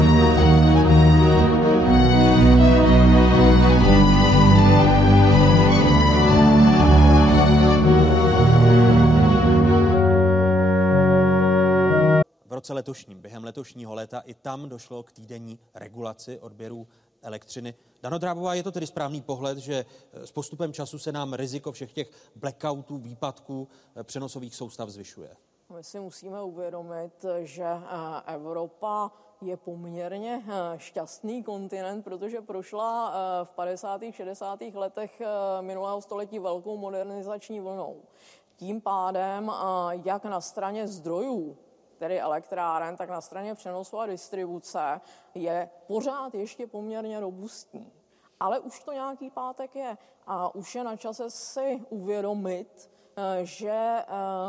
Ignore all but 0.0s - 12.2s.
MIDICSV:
0, 0, Header, 1, 11, 480
1, 0, Start_track
1, 0, Tempo, 493827
1, 1807, Time_signature, 4, 2, 24, 8
1, 6618, Tempo, 515021
1, 9498, Tempo, 500835
1, 11731, End_track
2, 0, Start_track
2, 0, Title_t, "Violin section"
2, 0, Program_c, 0, 48
2, 0, Note_on_c, 0, 82, 72
2, 377, Note_off_c, 0, 82, 0
2, 380, Note_on_c, 0, 78, 64
2, 732, Note_on_c, 0, 80, 63
2, 734, Note_off_c, 0, 78, 0
2, 779, Note_off_c, 0, 80, 0
2, 854, Note_on_c, 0, 82, 66
2, 1321, Note_off_c, 0, 82, 0
2, 1816, Note_on_c, 0, 78, 80
2, 2492, Note_off_c, 0, 78, 0
2, 2532, Note_on_c, 0, 76, 73
2, 2763, Note_on_c, 0, 75, 70
2, 2768, Note_off_c, 0, 76, 0
2, 3235, Note_off_c, 0, 75, 0
2, 3254, Note_on_c, 0, 78, 77
2, 3612, Note_off_c, 0, 78, 0
2, 3612, Note_on_c, 0, 80, 78
2, 3720, Note_on_c, 0, 83, 92
2, 3730, Note_off_c, 0, 80, 0
2, 4444, Note_off_c, 0, 83, 0
2, 4449, Note_on_c, 0, 81, 80
2, 4686, Note_on_c, 0, 79, 82
2, 4689, Note_off_c, 0, 81, 0
2, 5170, Note_off_c, 0, 79, 0
2, 5172, Note_on_c, 0, 83, 80
2, 5533, Note_off_c, 0, 83, 0
2, 5544, Note_on_c, 0, 85, 79
2, 5651, Note_on_c, 0, 83, 90
2, 5656, Note_off_c, 0, 85, 0
2, 6125, Note_off_c, 0, 83, 0
2, 6129, Note_on_c, 0, 81, 76
2, 6613, Note_on_c, 0, 80, 81
2, 6616, Note_off_c, 0, 81, 0
2, 7084, Note_off_c, 0, 80, 0
2, 7084, Note_on_c, 0, 78, 75
2, 7436, Note_off_c, 0, 78, 0
2, 7447, Note_on_c, 0, 74, 60
2, 7495, Note_off_c, 0, 74, 0
2, 7568, Note_on_c, 0, 78, 64
2, 8991, Note_off_c, 0, 78, 0
2, 11731, End_track
3, 0, Start_track
3, 0, Title_t, "Flute"
3, 0, Program_c, 1, 73
3, 9502, Note_on_c, 1, 73, 42
3, 11381, Note_off_c, 1, 73, 0
3, 11413, Note_on_c, 1, 75, 55
3, 11731, Note_off_c, 1, 75, 0
3, 11731, End_track
4, 0, Start_track
4, 0, Title_t, "Oboe"
4, 0, Program_c, 2, 68
4, 9496, Note_on_c, 2, 70, 44
4, 11731, Note_off_c, 2, 70, 0
4, 11731, End_track
5, 0, Start_track
5, 0, Title_t, "Violin section"
5, 0, Program_c, 3, 48
5, 0, Note_on_c, 3, 66, 43
5, 0, Note_on_c, 3, 70, 44
5, 127, Note_off_c, 3, 66, 0
5, 128, Note_off_c, 3, 70, 0
5, 139, Note_on_c, 3, 66, 44
5, 139, Note_on_c, 3, 70, 40
5, 603, Note_off_c, 3, 66, 0
5, 603, Note_off_c, 3, 70, 0
5, 615, Note_on_c, 3, 66, 41
5, 620, Note_on_c, 3, 70, 43
5, 1083, Note_off_c, 3, 66, 0
5, 1086, Note_off_c, 3, 70, 0
5, 1097, Note_on_c, 3, 70, 50
5, 1098, Note_on_c, 3, 66, 48
5, 1557, Note_off_c, 3, 66, 0
5, 1561, Note_off_c, 3, 70, 0
5, 1568, Note_on_c, 3, 66, 44
5, 1572, Note_on_c, 3, 70, 48
5, 1802, Note_off_c, 3, 66, 0
5, 1804, Note_off_c, 3, 70, 0
5, 2050, Note_on_c, 3, 71, 46
5, 2053, Note_on_c, 3, 66, 42
5, 2518, Note_off_c, 3, 71, 0
5, 2520, Note_off_c, 3, 66, 0
5, 2530, Note_on_c, 3, 66, 51
5, 2533, Note_on_c, 3, 71, 47
5, 2998, Note_off_c, 3, 66, 0
5, 3000, Note_off_c, 3, 71, 0
5, 3009, Note_on_c, 3, 66, 54
5, 3013, Note_on_c, 3, 71, 50
5, 3475, Note_off_c, 3, 66, 0
5, 3476, Note_off_c, 3, 71, 0
5, 3486, Note_on_c, 3, 66, 52
5, 3488, Note_on_c, 3, 71, 47
5, 3708, Note_off_c, 3, 71, 0
5, 3718, Note_on_c, 3, 67, 51
5, 3720, Note_on_c, 3, 71, 52
5, 3723, Note_off_c, 3, 66, 0
5, 3940, Note_off_c, 3, 67, 0
5, 3947, Note_off_c, 3, 71, 0
5, 3951, Note_on_c, 3, 67, 52
5, 3959, Note_on_c, 3, 71, 48
5, 4429, Note_off_c, 3, 71, 0
5, 4430, Note_off_c, 3, 67, 0
5, 4441, Note_on_c, 3, 71, 46
5, 4448, Note_on_c, 3, 67, 49
5, 4908, Note_off_c, 3, 71, 0
5, 4909, Note_off_c, 3, 67, 0
5, 4920, Note_on_c, 3, 67, 56
5, 4920, Note_on_c, 3, 71, 59
5, 5398, Note_off_c, 3, 67, 0
5, 5398, Note_off_c, 3, 71, 0
5, 5413, Note_on_c, 3, 67, 55
5, 5413, Note_on_c, 3, 71, 56
5, 5648, Note_off_c, 3, 67, 0
5, 5648, Note_off_c, 3, 71, 0
5, 5895, Note_on_c, 3, 66, 48
5, 5895, Note_on_c, 3, 74, 47
5, 6368, Note_off_c, 3, 66, 0
5, 6368, Note_off_c, 3, 74, 0
5, 6384, Note_on_c, 3, 66, 48
5, 6387, Note_on_c, 3, 74, 48
5, 6846, Note_off_c, 3, 66, 0
5, 6848, Note_off_c, 3, 74, 0
5, 6858, Note_on_c, 3, 74, 49
5, 6859, Note_on_c, 3, 66, 52
5, 7318, Note_off_c, 3, 74, 0
5, 7319, Note_off_c, 3, 66, 0
5, 7335, Note_on_c, 3, 66, 44
5, 7338, Note_on_c, 3, 74, 44
5, 7566, Note_off_c, 3, 66, 0
5, 7568, Note_off_c, 3, 74, 0
5, 7576, Note_on_c, 3, 66, 45
5, 7580, Note_on_c, 3, 70, 41
5, 7810, Note_off_c, 3, 66, 0
5, 7812, Note_off_c, 3, 70, 0
5, 7822, Note_on_c, 3, 70, 41
5, 7823, Note_on_c, 3, 66, 40
5, 8293, Note_off_c, 3, 66, 0
5, 8293, Note_off_c, 3, 70, 0
5, 8310, Note_on_c, 3, 70, 43
5, 8314, Note_on_c, 3, 66, 40
5, 8776, Note_off_c, 3, 66, 0
5, 8776, Note_off_c, 3, 70, 0
5, 8787, Note_on_c, 3, 66, 46
5, 8790, Note_on_c, 3, 70, 44
5, 9255, Note_off_c, 3, 66, 0
5, 9256, Note_off_c, 3, 70, 0
5, 9267, Note_on_c, 3, 66, 39
5, 9267, Note_on_c, 3, 70, 39
5, 9497, Note_off_c, 3, 66, 0
5, 9497, Note_off_c, 3, 70, 0
5, 11731, End_track
6, 0, Start_track
6, 0, Title_t, "Clarinet"
6, 0, Program_c, 4, 71
6, 9499, Note_on_c, 4, 66, 40
6, 11731, Note_off_c, 4, 66, 0
6, 11731, End_track
7, 0, Start_track
7, 0, Title_t, "Viola section"
7, 0, Program_c, 5, 48
7, 0, Note_on_c, 5, 54, 40
7, 0, Note_on_c, 5, 63, 38
7, 127, Note_off_c, 5, 63, 0
7, 129, Note_off_c, 5, 54, 0
7, 138, Note_on_c, 5, 63, 42
7, 140, Note_on_c, 5, 54, 42
7, 603, Note_off_c, 5, 63, 0
7, 604, Note_off_c, 5, 54, 0
7, 617, Note_on_c, 5, 63, 47
7, 621, Note_on_c, 5, 54, 45
7, 1079, Note_off_c, 5, 54, 0
7, 1082, Note_off_c, 5, 63, 0
7, 1091, Note_on_c, 5, 54, 46
7, 1094, Note_on_c, 5, 63, 49
7, 1552, Note_off_c, 5, 54, 0
7, 1554, Note_off_c, 5, 63, 0
7, 1564, Note_on_c, 5, 54, 46
7, 1566, Note_on_c, 5, 63, 46
7, 1800, Note_off_c, 5, 54, 0
7, 1801, Note_off_c, 5, 63, 0
7, 2051, Note_on_c, 5, 59, 46
7, 2053, Note_on_c, 5, 63, 48
7, 2516, Note_off_c, 5, 63, 0
7, 2519, Note_off_c, 5, 59, 0
7, 2527, Note_on_c, 5, 63, 56
7, 2532, Note_on_c, 5, 59, 58
7, 2997, Note_off_c, 5, 63, 0
7, 2999, Note_off_c, 5, 59, 0
7, 3009, Note_on_c, 5, 59, 50
7, 3010, Note_on_c, 5, 63, 51
7, 3476, Note_off_c, 5, 63, 0
7, 3477, Note_off_c, 5, 59, 0
7, 3488, Note_on_c, 5, 63, 47
7, 3489, Note_on_c, 5, 59, 51
7, 3721, Note_off_c, 5, 59, 0
7, 3723, Note_off_c, 5, 63, 0
7, 3732, Note_on_c, 5, 59, 48
7, 3735, Note_on_c, 5, 62, 49
7, 3957, Note_off_c, 5, 62, 0
7, 3959, Note_off_c, 5, 59, 0
7, 3969, Note_on_c, 5, 62, 48
7, 3971, Note_on_c, 5, 59, 49
7, 4439, Note_off_c, 5, 62, 0
7, 4440, Note_off_c, 5, 59, 0
7, 4456, Note_on_c, 5, 62, 60
7, 4459, Note_on_c, 5, 59, 54
7, 4919, Note_off_c, 5, 62, 0
7, 4922, Note_off_c, 5, 59, 0
7, 4931, Note_on_c, 5, 62, 55
7, 4934, Note_on_c, 5, 59, 52
7, 5403, Note_off_c, 5, 62, 0
7, 5405, Note_off_c, 5, 59, 0
7, 5415, Note_on_c, 5, 59, 51
7, 5417, Note_on_c, 5, 62, 52
7, 5650, Note_off_c, 5, 59, 0
7, 5650, Note_off_c, 5, 62, 0
7, 5900, Note_on_c, 5, 62, 50
7, 5901, Note_on_c, 5, 54, 50
7, 6367, Note_off_c, 5, 54, 0
7, 6370, Note_off_c, 5, 62, 0
7, 6379, Note_on_c, 5, 54, 58
7, 6381, Note_on_c, 5, 62, 53
7, 6840, Note_off_c, 5, 54, 0
7, 6843, Note_off_c, 5, 62, 0
7, 6851, Note_on_c, 5, 54, 47
7, 6854, Note_on_c, 5, 62, 47
7, 7314, Note_off_c, 5, 54, 0
7, 7316, Note_off_c, 5, 62, 0
7, 7328, Note_on_c, 5, 62, 45
7, 7332, Note_on_c, 5, 54, 44
7, 7551, Note_off_c, 5, 54, 0
7, 7559, Note_on_c, 5, 66, 42
7, 7562, Note_on_c, 5, 54, 44
7, 7563, Note_off_c, 5, 62, 0
7, 7792, Note_off_c, 5, 54, 0
7, 7792, Note_off_c, 5, 66, 0
7, 7803, Note_on_c, 5, 54, 43
7, 7803, Note_on_c, 5, 66, 38
7, 8279, Note_off_c, 5, 54, 0
7, 8283, Note_off_c, 5, 66, 0
7, 8291, Note_on_c, 5, 54, 50
7, 8295, Note_on_c, 5, 66, 48
7, 8766, Note_off_c, 5, 54, 0
7, 8769, Note_off_c, 5, 66, 0
7, 8779, Note_on_c, 5, 54, 42
7, 8781, Note_on_c, 5, 66, 41
7, 9244, Note_off_c, 5, 66, 0
7, 9247, Note_off_c, 5, 54, 0
7, 9255, Note_on_c, 5, 66, 41
7, 9258, Note_on_c, 5, 54, 41
7, 9491, Note_off_c, 5, 66, 0
7, 9493, Note_off_c, 5, 54, 0
7, 11731, End_track
8, 0, Start_track
8, 0, Title_t, "Harp"
8, 0, Program_c, 6, 46
8, 0, Note_on_c, 6, 51, 47
8, 0, Note_on_c, 6, 66, 37
8, 66, Note_on_c, 6, 58, 42
8, 221, Note_off_c, 6, 66, 0
8, 233, Note_on_c, 6, 66, 43
8, 371, Note_off_c, 6, 58, 0
8, 382, Note_on_c, 6, 58, 40
8, 540, Note_on_c, 6, 59, 33
8, 688, Note_off_c, 6, 58, 0
8, 699, Note_on_c, 6, 58, 40
8, 807, Note_off_c, 6, 59, 0
8, 855, Note_off_c, 6, 51, 0
8, 867, Note_on_c, 6, 51, 46
8, 1024, Note_on_c, 6, 63, 37
8, 1169, Note_off_c, 6, 66, 0
8, 1181, Note_on_c, 6, 66, 46
8, 1328, Note_off_c, 6, 58, 0
8, 1340, Note_on_c, 6, 58, 42
8, 1496, Note_on_c, 6, 59, 35
8, 1642, Note_off_c, 6, 58, 0
8, 1653, Note_on_c, 6, 58, 39
8, 1763, Note_off_c, 6, 59, 0
8, 1807, Note_on_c, 6, 47, 56
8, 1829, Note_off_c, 6, 58, 0
8, 1834, Note_off_c, 6, 51, 0
8, 1973, Note_on_c, 6, 54, 43
8, 2120, Note_off_c, 6, 66, 0
8, 2132, Note_on_c, 6, 66, 45
8, 2285, Note_off_c, 6, 54, 0
8, 2297, Note_on_c, 6, 54, 44
8, 2452, Note_on_c, 6, 56, 36
8, 2603, Note_off_c, 6, 54, 0
8, 2615, Note_on_c, 6, 54, 42
8, 2720, Note_off_c, 6, 56, 0
8, 2763, Note_off_c, 6, 47, 0
8, 2775, Note_on_c, 6, 47, 51
8, 2920, Note_off_c, 6, 63, 0
8, 2932, Note_on_c, 6, 63, 45
8, 3077, Note_off_c, 6, 66, 0
8, 3089, Note_on_c, 6, 66, 48
8, 3233, Note_off_c, 6, 54, 0
8, 3245, Note_on_c, 6, 54, 46
8, 3403, Note_on_c, 6, 56, 40
8, 3547, Note_off_c, 6, 54, 0
8, 3559, Note_on_c, 6, 54, 42
8, 3678, Note_off_c, 6, 56, 0
8, 3718, Note_on_c, 6, 43, 62
8, 3743, Note_off_c, 6, 54, 0
8, 3748, Note_off_c, 6, 66, 0
8, 3750, Note_off_c, 6, 63, 0
8, 3752, Note_off_c, 6, 47, 0
8, 3884, Note_on_c, 6, 50, 45
8, 4039, Note_on_c, 6, 67, 50
8, 4184, Note_off_c, 6, 50, 0
8, 4196, Note_on_c, 6, 50, 45
8, 4360, Note_on_c, 6, 52, 38
8, 4512, Note_off_c, 6, 50, 0
8, 4523, Note_on_c, 6, 50, 49
8, 4636, Note_off_c, 6, 52, 0
8, 4677, Note_off_c, 6, 43, 0
8, 4688, Note_on_c, 6, 43, 54
8, 4844, Note_on_c, 6, 62, 43
8, 4996, Note_off_c, 6, 67, 0
8, 5007, Note_on_c, 6, 67, 47
8, 5155, Note_off_c, 6, 50, 0
8, 5167, Note_on_c, 6, 50, 43
8, 5332, Note_on_c, 6, 52, 41
8, 5472, Note_off_c, 6, 50, 0
8, 5483, Note_on_c, 6, 50, 46
8, 5605, Note_off_c, 6, 52, 0
8, 5630, Note_off_c, 6, 50, 0
8, 5642, Note_on_c, 6, 50, 64
8, 5671, Note_off_c, 6, 67, 0
8, 5672, Note_off_c, 6, 43, 0
8, 5804, Note_on_c, 6, 57, 46
8, 5967, Note_on_c, 6, 66, 46
8, 6119, Note_off_c, 6, 57, 0
8, 6131, Note_on_c, 6, 57, 45
8, 6298, Note_on_c, 6, 59, 38
8, 6449, Note_off_c, 6, 57, 0
8, 6461, Note_on_c, 6, 57, 44
8, 6571, Note_off_c, 6, 59, 0
8, 6612, Note_off_c, 6, 50, 0
8, 6624, Note_on_c, 6, 50, 45
8, 6768, Note_off_c, 6, 62, 0
8, 6779, Note_on_c, 6, 62, 37
8, 6920, Note_off_c, 6, 66, 0
8, 6931, Note_on_c, 6, 66, 41
8, 7077, Note_off_c, 6, 57, 0
8, 7089, Note_on_c, 6, 57, 41
8, 7250, Note_on_c, 6, 59, 32
8, 7400, Note_off_c, 6, 57, 0
8, 7520, Note_off_c, 6, 59, 0
8, 7571, Note_on_c, 6, 51, 49
8, 7588, Note_off_c, 6, 50, 0
8, 7588, Note_off_c, 6, 62, 0
8, 7738, Note_on_c, 6, 58, 41
8, 7884, Note_off_c, 6, 66, 0
8, 7896, Note_on_c, 6, 66, 39
8, 8051, Note_off_c, 6, 58, 0
8, 8062, Note_on_c, 6, 58, 36
8, 8224, Note_on_c, 6, 59, 32
8, 8375, Note_off_c, 6, 58, 0
8, 8386, Note_on_c, 6, 58, 40
8, 8494, Note_off_c, 6, 59, 0
8, 8526, Note_off_c, 6, 51, 0
8, 8537, Note_on_c, 6, 51, 44
8, 8687, Note_off_c, 6, 66, 0
8, 8698, Note_on_c, 6, 66, 36
8, 8849, Note_off_c, 6, 58, 0
8, 8860, Note_on_c, 6, 58, 39
8, 9007, Note_off_c, 6, 66, 0
8, 9018, Note_on_c, 6, 66, 37
8, 9174, Note_on_c, 6, 68, 32
8, 9323, Note_off_c, 6, 58, 0
8, 9335, Note_on_c, 6, 58, 38
8, 9448, Note_off_c, 6, 68, 0
8, 9495, Note_on_c, 6, 42, 40
8, 9517, Note_off_c, 6, 51, 0
8, 9740, Note_on_c, 6, 61, 31
8, 9976, Note_on_c, 6, 70, 30
8, 10199, Note_off_c, 6, 66, 0
8, 10210, Note_on_c, 6, 66, 31
8, 10453, Note_on_c, 6, 49, 31
8, 10681, Note_off_c, 6, 61, 0
8, 10692, Note_on_c, 6, 61, 34
8, 10916, Note_off_c, 6, 70, 0
8, 10927, Note_on_c, 6, 70, 36
8, 11156, Note_off_c, 6, 66, 0
8, 11167, Note_on_c, 6, 66, 34
8, 11405, Note_on_c, 6, 51, 43
8, 11435, Note_off_c, 6, 42, 0
8, 11435, Note_off_c, 6, 49, 0
8, 11435, Note_off_c, 6, 61, 0
8, 11646, Note_on_c, 6, 63, 39
8, 11731, Note_off_c, 6, 51, 0
8, 11731, Note_off_c, 6, 58, 0
8, 11731, Note_off_c, 6, 63, 0
8, 11731, Note_off_c, 6, 66, 0
8, 11731, Note_off_c, 6, 70, 0
8, 11731, End_track
9, 0, Start_track
9, 0, Title_t, "French horn section"
9, 0, Program_c, 7, 60
9, 9488, Note_on_c, 7, 54, 47
9, 11374, Note_off_c, 7, 54, 0
9, 11422, Note_on_c, 7, 51, 54
9, 11731, Note_off_c, 7, 51, 0
9, 11731, End_track
10, 0, Start_track
10, 0, Title_t, "Cello section"
10, 0, Program_c, 8, 48
10, 0, Note_on_c, 8, 39, 53
10, 321, Note_off_c, 8, 39, 0
10, 382, Note_on_c, 8, 39, 50
10, 799, Note_off_c, 8, 39, 0
10, 855, Note_on_c, 8, 39, 60
10, 1275, Note_off_c, 8, 39, 0
10, 1336, Note_on_c, 8, 39, 56
10, 1753, Note_off_c, 8, 39, 0
10, 1805, Note_on_c, 8, 47, 60
10, 2229, Note_off_c, 8, 47, 0
10, 2283, Note_on_c, 8, 47, 57
10, 2707, Note_off_c, 8, 47, 0
10, 2765, Note_on_c, 8, 47, 66
10, 3190, Note_off_c, 8, 47, 0
10, 3253, Note_on_c, 8, 47, 64
10, 3674, Note_off_c, 8, 47, 0
10, 3733, Note_on_c, 8, 43, 68
10, 4154, Note_off_c, 8, 43, 0
10, 4218, Note_on_c, 8, 43, 64
10, 4637, Note_off_c, 8, 43, 0
10, 4694, Note_on_c, 8, 43, 71
10, 5117, Note_off_c, 8, 43, 0
10, 5169, Note_on_c, 8, 43, 67
10, 5595, Note_off_c, 8, 43, 0
10, 5652, Note_on_c, 8, 38, 64
10, 6078, Note_off_c, 8, 38, 0
10, 6135, Note_on_c, 8, 38, 62
10, 6562, Note_off_c, 8, 38, 0
10, 6621, Note_on_c, 8, 38, 64
10, 7032, Note_off_c, 8, 38, 0
10, 7090, Note_on_c, 8, 38, 56
10, 7510, Note_off_c, 8, 38, 0
10, 7571, Note_on_c, 8, 39, 56
10, 7999, Note_off_c, 8, 39, 0
10, 8063, Note_on_c, 8, 46, 58
10, 8746, Note_off_c, 8, 46, 0
10, 8786, Note_on_c, 8, 44, 52
10, 9018, Note_off_c, 8, 44, 0
10, 9028, Note_on_c, 8, 42, 47
10, 9493, Note_off_c, 8, 42, 0
10, 11731, End_track
11, 0, Start_track
11, 0, Title_t, "Double bass section"
11, 0, Program_c, 10, 48
11, 0, Note_on_c, 10, 39, 58
11, 324, Note_off_c, 10, 39, 0
11, 384, Note_on_c, 10, 39, 50
11, 800, Note_off_c, 10, 39, 0
11, 854, Note_on_c, 10, 39, 57
11, 1275, Note_off_c, 10, 39, 0
11, 1335, Note_on_c, 10, 39, 59
11, 1753, Note_off_c, 10, 39, 0
11, 1812, Note_on_c, 10, 35, 61
11, 2233, Note_off_c, 10, 35, 0
11, 2295, Note_on_c, 10, 35, 63
11, 2713, Note_off_c, 10, 35, 0
11, 2771, Note_on_c, 10, 35, 67
11, 3192, Note_off_c, 10, 35, 0
11, 3252, Note_on_c, 10, 35, 63
11, 3674, Note_off_c, 10, 35, 0
11, 3729, Note_on_c, 10, 31, 67
11, 4152, Note_off_c, 10, 31, 0
11, 4210, Note_on_c, 10, 31, 64
11, 4633, Note_off_c, 10, 31, 0
11, 4695, Note_on_c, 10, 31, 68
11, 5117, Note_off_c, 10, 31, 0
11, 5178, Note_on_c, 10, 31, 66
11, 5600, Note_off_c, 10, 31, 0
11, 5655, Note_on_c, 10, 38, 71
11, 6079, Note_off_c, 10, 38, 0
11, 6139, Note_on_c, 10, 38, 68
11, 6564, Note_off_c, 10, 38, 0
11, 6627, Note_on_c, 10, 38, 65
11, 7035, Note_off_c, 10, 38, 0
11, 7091, Note_on_c, 10, 38, 59
11, 7511, Note_off_c, 10, 38, 0
11, 7572, Note_on_c, 10, 39, 54
11, 7999, Note_off_c, 10, 39, 0
11, 8060, Note_on_c, 10, 39, 53
11, 8485, Note_off_c, 10, 39, 0
11, 8540, Note_on_c, 10, 39, 58
11, 8963, Note_off_c, 10, 39, 0
11, 9022, Note_on_c, 10, 39, 51
11, 9444, Note_off_c, 10, 39, 0
11, 11731, End_track
0, 0, End_of_file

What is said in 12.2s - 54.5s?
v roce letošním. Během letošního léta i tam došlo k týdenní regulaci odběrů elektřiny. Dano Drábová, je to tedy správný pohled, že s postupem času se nám riziko všech těch blackoutů, výpadků přenosových soustav zvyšuje? My si musíme uvědomit, že eh, Evropa je poměrně eh, šťastný kontinent, protože prošla eh, v 50. 60. letech minulého století velkou modernizační vlnou. Tím pádem, jak na straně zdrojů, tedy elektráren, tak na straně přenosu a distribuce je pořád ještě poměrně robustní. Ale už to nějaký pátek je a už je na čase si uvědomit, že eh,